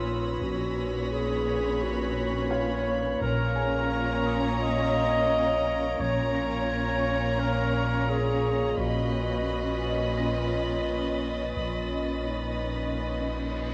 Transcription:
0.00 0.38 A#1 medium
0.00 0.38 A#2 soft
0.00 0.37 C#4 soft
0.00 0.41 D#4 soft
0.00 0.42 F4 medium
0.00 0.41 B4 soft
0.00 0.37 C#5 soft
0.00 0.38 C#5 soft
0.00 0.38 B5 soft
0.00 2.81 D#6 soft
0.00 2.11 E6 soft
0.00 2.82 A#6 soft
0.41 3.17 A#1 medium
0.41 1.07 A#1 soft
0.41 3.17 A#2 soft
0.41 3.17 C#4 soft
0.41 3.17 D#4 soft
0.41 1.13 F#4 medium
0.41 3.17 B4 soft
0.41 3.17 C#5 soft
0.41 3.17 B5 soft
1.11 1.84 G#4 medium
1.82 2.53 F#4 medium
2.51 4.56 F4 soft
2.51 3.21 C#5 medium
2.51 4.56 F5 soft
3.21 5.96 A#1 medium
3.21 3.87 A#1 medium
3.21 5.96 A#2 soft
3.21 5.96 C#4 medium
3.21 5.99 A#4 soft
3.21 3.90 A#4 medium
3.21 5.96 C#5 medium
3.21 5.96 C#5 soft
3.21 8.41 C#5 soft
3.21 5.99 F5 soft
3.21 5.96 A#5 medium
3.55 5.61 G#4 soft
3.55 5.61 G#5 medium
3.91 4.35 A#4 medium
3.91 8.41 D7 soft
4.26 6.31 D#6 soft
4.62 6.02 D#5 medium
6.00 8.75 A#1 medium
6.00 6.66 A#1 soft
6.00 8.75 A#2 soft
6.00 8.75 C#4 medium
6.00 8.75 A#4 soft
6.00 8.75 C#5 medium
6.00 8.75 C#5 soft
6.00 7.41 C#5 medium
6.00 8.75 F5 soft
6.00 8.75 A#5 soft
6.35 8.40 A#6 soft
7.39 8.11 A#4 medium
8.10 8.78 G#4 medium
8.78 11.53 A#1 medium
8.78 9.45 A#1 soft
8.78 11.54 A#2 soft
8.78 11.54 C#4 soft
8.78 10.20 F#4 medium
8.78 11.57 B4 soft
8.78 11.54 C#5 soft
8.78 11.54 D#5 soft
8.78 11.58 D#5 soft
8.78 11.54 B5 soft
8.78 13.73 D#6 soft
9.50 13.73 A6 soft
10.17 11.30 F4 soft
10.17 12.23 A#6 soft
11.57 13.73 A#1 medium
11.57 12.24 A#1 soft
11.57 13.73 A#2 soft
11.57 13.73 C#4 soft
11.57 12.29 F4 soft
11.57 13.73 B4 soft
11.57 13.73 C#5 soft
11.57 13.73 D#5 soft
11.57 13.73 B5 soft
11.57 reverse cymbal soft
12.27 13.73 D#4 soft

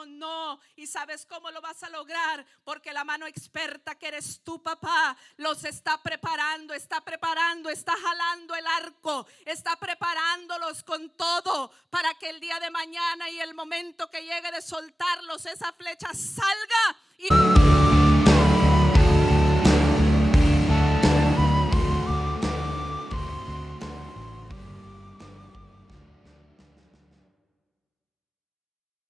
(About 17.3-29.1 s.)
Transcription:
17.30 17.55 D3 medium
17.30 17.56 F#3 medium
17.30 17.57 A3 medium
17.30 17.57 D4 medium
17.30 17.57 E6 loud
17.55 17.82 D2 loud
17.55 18.25 D3 loud
17.55 17.93 F#3 medium
17.55 17.91 A3 loud
17.55 17.91 D4 loud
17.55 18.28 D6 loud
17.55 kick loud
17.55 open hi-hat medium
17.91 18.17 D2 loud
17.91 18.26 F#3 medium
17.91 18.27 A3 medium
17.91 18.28 D4 medium
18.26 18.51 D2 medium
18.26 18.93 D3 medium
18.26 18.95 F#3 medium
18.26 18.95 A3 medium
18.26 18.96 D4 medium
18.26 18.98 B5 loud
18.26 snare loud
18.26 open hi-hat medium
18.62 18.87 D2 medium
18.94 19.21 D2 loud
18.94 19.62 D3 loud
18.94 19.64 F#3 loud
18.94 19.65 A3 loud
18.94 19.65 D4 loud
18.94 20.00 A5 medium
18.94 kick loud
18.94 open hi-hat medium
19.30 19.56 D2 loud
19.63 19.90 D2 loud
19.63 20.33 D3 medium
19.63 20.33 F#3 medium
19.63 20.34 A3 medium
19.63 20.35 D4 medium
19.63 snare loud
19.63 open hi-hat medium
19.99 20.25 D2 loud
20.34 20.60 D2 loud
20.34 21.01 D3 medium
20.34 20.70 F#3 loud
20.34 20.69 A3 medium
20.34 20.69 D4 loud
20.34 kick loud
20.34 open hi-hat medium
20.69 20.95 D2 loud
20.69 21.02 F#3 medium
20.69 21.02 A3 medium
20.69 21.03 D4 medium
20.69 21.38 A5 loud
21.02 21.30 D2 loud
21.02 21.70 D3 medium
21.02 21.71 F#3 medium
21.02 21.71 A3 medium
21.02 21.73 D4 medium
21.02 snare loud
21.02 open hi-hat medium
21.37 21.64 D2 loud
21.37 21.75 B5 loud
21.71 21.99 D2 loud
21.71 22.41 D3 loud
21.71 22.42 A3 loud
21.71 22.43 C4 loud
21.71 22.43 F#4 loud
21.71 22.08 C6 loud
21.71 kick loud
21.71 open hi-hat medium
22.06 22.34 D2 loud
22.06 22.41 D6 loud
22.42 22.95 D2 loud
22.42 23.10 D3 medium
22.42 23.10 A3 medium
22.42 23.11 C4 medium
22.42 23.11 F#4 medium
22.42 23.15 D6 loud
22.42 snare loud
22.42 open hi-hat medium
23.11 23.37 D2 loud
23.11 23.79 D3 medium
23.11 23.46 A3 loud
23.11 23.46 C4 loud
23.11 23.45 F#4 loud
23.11 23.80 C6 loud
23.11 kick loud
23.11 open hi-hat medium
23.46 23.73 D2 loud
23.46 23.81 A3 medium
23.46 23.81 C4 medium
23.46 23.82 F#4 medium
23.80 24.08 D2 medium
23.80 24.48 D3 medium
23.80 24.49 A3 medium
23.80 24.49 C4 medium
23.80 24.50 F#4 medium
23.80 24.53 C6 loud
23.80 snare loud
23.80 open hi-hat medium
24.16 24.53 A1 medium
24.50 24.77 G1 loud
24.50 25.55 G2 loud
24.50 25.18 D3 loud
24.50 25.19 G3 loud
24.50 25.20 A#3 loud
24.50 25.20 D4 loud
24.50 26.59 D6 loud
24.50 kick loud
24.50 open hi-hat medium
24.84 25.11 G1 medium
25.19 25.47 G1 medium
25.19 25.87 D3 medium
25.19 25.88 G3 medium
25.19 25.88 A#3 medium
25.19 25.88 D4 medium
25.19 snare loud
25.19 open hi-hat medium
25.54 25.80 G1 medium
25.54 kick medium
25.88 26.15 D2 loud
25.88 26.56 D3 loud
25.88 26.24 F#3 loud
25.88 26.24 A3 loud
25.88 26.21 D4 loud
25.88 kick loud
25.88 snare medium
26.22 26.50 D2 loud
26.22 26.57 F#3 medium
26.22 26.58 A3 medium
26.22 26.59 D4 medium
26.22 snare medium
26.58 26.85 D2 medium
26.58 27.26 D3 medium
26.58 27.26 F#3 medium
26.58 27.26 A3 medium
26.58 27.27 D4 medium
26.58 snare loud
26.77 snare medium
26.93 27.19 D2 medium
26.93 snare loud
27.11 snare medium

